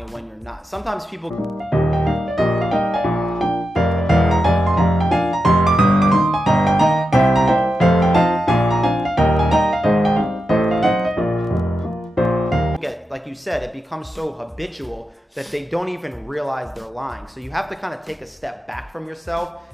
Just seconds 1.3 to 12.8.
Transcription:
grand piano
1.37 G3 A#3 D#4
1.60 F5
1.72 D#1 D#2 G4 A#4 D#5
1.93 G5
2.07 G3 A#3 D#4 F5
2.28 D5
2.38 A#1 A#2 G4 A#4 D#5
2.61 F5
2.71 G3 A#3 D#4 A#4 D#5 G5
2.94 D5 F5 G#5
3.04 A#1 A#2
3.41 F3 A#3 D4 G5
3.75 F1 F2 A#4 D5 F5
3.98 D5
4.09 E1 E2 A#4 D5 F5
4.31 A#5
4.44 F1 F2 D5 F5 G#5
4.66 C6
4.77 F1 F2 D5 F5 A#5
5.00 G5
5.11 F3 A#3 D4 D5 F5 G#5
5.33 A#5
5.45 F1 F2 C6
5.67 D6
5.78 G1 G2 D#6
6.02 D6
6.11 D#3 A#3 D#4 C6
6.34 G#5
6.46 G1 G2 D#5 G5 A#5
6.67 G5
6.79 D#3 A#3 D#4 D#5 G5 A#5
7.13 C2 C3 C5 E5 G5
7.36 A#5
7.48 G3 A#3 E4 C5 E5 G5
7.80 F1 F2 A4 C5 F5
8.02 G5
8.15 F3 C4 D#4 D#5 F5 A5
8.47 A#1 A#2 D5 F5 G#5
8.71 A#5
8.83 F3 C4 D4 D5 F5 G#5
9.05 F5
9.17 D#1 D#2 A#4 D#5 G5
9.39 G#5
9.51 G3 A#3 D#4 D#5 G5 A#5
9.73 F5
9.83 G#1 G#2 G#4 C5 D#5
10.05 G5
10.16 G3 C4 D#4 F5
10.49 A1 A2 A4 C5 D#5
10.71 F5
10.83 F#3 C4 D#4 C5 D#5 F#5
11.05 D#5
11.17 A#1 A#2 F4 A#4 D5
11.50 F1 F2
11.84 F3 A#3 F4
12.17 A#1 A#2 F4 C5
12.51 D#1 D#2 A#4 F5

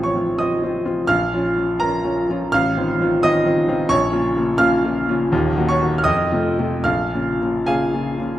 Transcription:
grand piano
Already playing: A1 F3 C4 F4
0.03 C#5 C#6
0.15 F3 C4 F4
0.38 F3 C4 F4 D#5 D#6
0.63 F3 C4 F4
0.85 F3 C4 F4
1.07 A#1 F5 F6
1.34 F3 C#4 F4
1.56 F3 C#4 F4
1.80 F3 C#4 F4 A#4 A#5
2.04 F3 C#4 F4
2.29 F3 C#4 F4
2.52 A1 F5 F6
2.77 D#3 C4 F4
3.00 D#3 C4 F4
3.23 D#3 C4 F4 D#5 D#6
3.46 D#3 C4 F4
3.68 D#3 C4 F4
3.89 A#1 C#5 C#6
4.11 C#3 A#3 F4
4.37 C#3 A#3 F4
4.58 C#3 A#3 F4 F5 F6
4.84 C#3 A#3 F4
5.08 C#3 A#3 F4
5.32 D#1 D#2
5.57 D#3 A#3 F#4
5.69 C#5 C#6
5.82 D#3 A#3 F#4
5.98 F6
6.04 F2 D#5 D#6
6.32 C3 A3 F4
6.59 C3 A3 F4
6.84 A#1 F5 F6
7.13 C#3 A#3 F4
7.41 C#3 A#3 F4
7.66 C#3 A#3 F4 G#4 F5 G#5
7.93 C#3 A#3 F4
8.18 C#3 A#3 F4

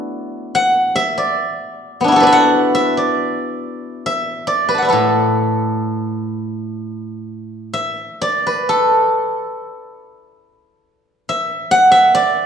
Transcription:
guzheng
Already playing: A3 B3 D4 E4 F#4 A4 B4 D5 E5
0.55 F#5
0.96 E5
1.18 D5
2.01 B3 D4
2.08 E4 F#4
2.16 A4
2.20 B4 D5
2.27 E5
2.32 F#5
2.75 E5
2.97 D5
4.06 E5
4.47 D5
4.69 B4 B5
4.74 F#5 A5
4.82 D5 E5
4.89 A4 B4
4.93 A2
7.74 E5
8.22 D5
8.47 B4
8.69 A4
11.29 E5
11.71 F#5
11.92 E5
12.15 D5

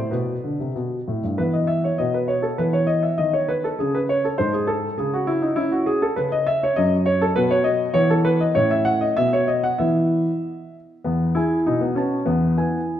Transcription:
grand piano
Already playing: A2 C5
0.11 B2 B4
0.44 D3
0.60 C3
0.75 B2
1.08 A2
1.23 G2
1.38 E3 B3 B4
1.53 D#5
1.67 E5
1.84 C#5
1.98 B2 B3 D#5
2.14 B4
2.28 C#5
2.42 A4
2.58 E3 B3 B4
2.73 C#5
2.87 D#5
3.03 E5
3.18 D#3 D#5
3.33 C#5
3.48 B4
3.64 A4
3.79 C#3 C#4 G#4
3.95 B4
4.09 C#5
4.24 A4
4.38 G#2 D#4 C5
4.53 G#4
4.67 A4
4.98 C#3 C#4 G#4
5.14 F#4
5.27 E4
5.42 D#4
5.56 C#4 E4
5.72 F#4
5.86 G#4
6.02 A4
6.16 C#3 C#4 B4
6.32 D#5
6.47 E5
6.63 C#5
6.76 F#2 C#4 D#5
7.06 C#5
7.21 A4
7.36 B2 B3 B4
7.51 C#5
7.64 D#5
7.94 E3 B3 C#5
8.10 A4
8.25 B4
8.41 D#5
8.55 A2 C#4 C#5
8.71 E5
8.85 F#5
9.01 D#5
9.17 B2 B3 E5
9.33 C#5
9.48 D#5
9.64 F#5
9.78 E3 B3 E4 E5
11.04 E2 B3
11.35 E4 G#4 G#5
11.66 B2 D#4
11.81 B3
11.95 C#4 F#4 B4 A5
12.26 E2 B3
12.57 E4 B4 G#5

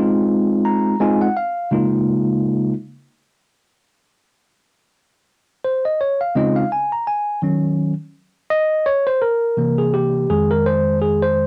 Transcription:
tine electric piano
Already playing: G#3 C4 D#4 F4
0.65 A#5
1.00 G#3 C4 D#4 F4 G#5
1.21 F#5
1.37 F5
1.71 C#3 G#3 A#3 D#4 F4
5.65 C5
5.85 D#5
6.01 C#5
6.21 F5
6.35 C#3 G#3 C4 C#4 D#4 F4 D#5
6.56 F5
6.72 G#5
6.92 A#5
7.07 G#5
7.42 D#3 F#3 C#4
8.50 D#5
8.86 C#5
9.07 C5
9.22 A#4
9.57 C3 E3 A#3
9.78 G#4
9.94 G4
10.29 F2 D#3 G#3 G#4
10.51 A#4
10.66 C5
11.01 G#4
11.22 C5

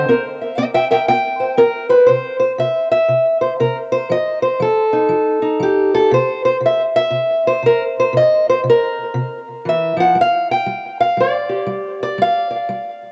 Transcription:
steel-string acoustic guitar
Already playing: C5
0.09 C4 A#4
0.41 E5
0.58 C4 E5 G5
0.74 E5 G5
0.91 A#4 E5 G5
1.08 C4 G5
1.40 C5
1.57 C4 A#4
1.89 B4 C5
2.07 C3 C5
2.40 C5
2.58 C3 E5
2.92 E5
3.08 C3
3.41 C5
3.60 C3 A#4
3.92 C5
4.10 F3 D#5
4.42 C5
4.60 F3 A4
4.93 D#4
5.09 F3
5.42 D#4
5.60 F3 G4
5.95 A4
6.11 C3 C5
6.45 C5
6.60 C3
6.66 E5
6.96 E5
7.10 C3
7.47 C5
7.63 C3 A#4
8.00 C5
8.13 C3
8.17 D#5
8.50 C5
8.64 C3
8.70 A#4
9.14 C3
9.65 E3 E5
9.97 F3 F#5
10.15 G3
10.21 F5
10.51 G5
10.66 G3
11.00 F5
11.17 G3 D5
11.49 G4
11.66 G3
12.03 D5
12.18 G3 F5
12.50 D5
12.69 G3

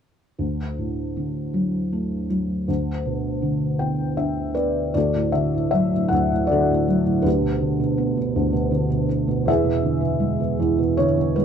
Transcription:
felt piano
0.39 D2
0.78 A2
1.17 D3
1.54 F#3
1.93 A3
2.30 F#3
2.68 D2
3.06 B2
3.42 D3
3.79 B3 G5
4.17 D4 E5
4.54 B3 B4 D5
4.94 D2 F#4 A4 D5
5.14 A2
5.32 D3 E5
5.54 A2
5.71 F#3 E5
5.93 A2
6.08 D2 F#5
6.32 A2
6.47 D3 D5
6.51 F#4 A4
6.70 A2
6.88 F#3
7.05 A2
7.22 D2 B4
7.26 D4 G4
7.42 B2
7.60 D3
7.80 B2
7.98 B3
8.17 B2
8.36 D2
8.53 B2
8.71 D3
8.90 B2
9.09 B3
9.28 B2
9.45 E2 E5
9.50 G#4 B4
9.64 B2
9.83 D3
10.01 B2
10.20 G#3
10.40 B2
10.60 E2
10.79 B2
10.97 D3 C#5
11.17 B2
11.36 G#3 B4

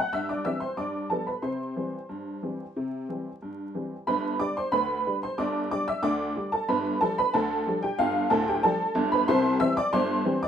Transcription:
honky-tonk piano
Already playing: F#6
0.00 F#5
0.13 G2 E5 E6
0.29 D5 D6
0.45 E3 G3 C4 E5 E6
0.60 C5 C6
0.77 G2 D5 D6
1.10 F3 G3 B3 A4 A5
1.27 B4 B5
1.42 C3 C5 C6
1.76 E3 G3 C4
2.09 G2
2.43 E3 G3 C4
2.76 C3
3.09 E3 G3 C4
3.42 G2
3.75 E3 G3 C4
4.07 G1 G2 B4 B5
4.39 D3 G3 D4 D5 D6
4.57 C5 C6
4.72 D2 D3 B4 B5
5.06 D3 G3 D4
5.23 C5 C6
5.38 G1 G2 D5 D6
5.71 D3 G3 D4 D5 D6
5.88 E5 E6
6.02 D2 D3 D5 D6
6.35 D3 G3 D4
6.52 A4 A5
6.68 G1 G2 B4 B5
7.01 F3 G3 D4 A4 A5
7.18 B4 B5
7.34 D2 D3 A4 A5
7.67 F3 G3 D4
7.82 G4 G5
7.99 G1 G2 F4 F5
8.30 D1 D2 A4 A5
8.48 G4 G5
8.63 F3 G3 D4 A4 A5
8.95 G1 G2
9.12 B4 B5
9.28 C2 C3 C5 C6
9.60 E3 G3 C4 E5 E6
9.77 D5 D6
9.93 G1 G2 C5 C6
10.25 E3 G3 C4
10.43 D5 D6

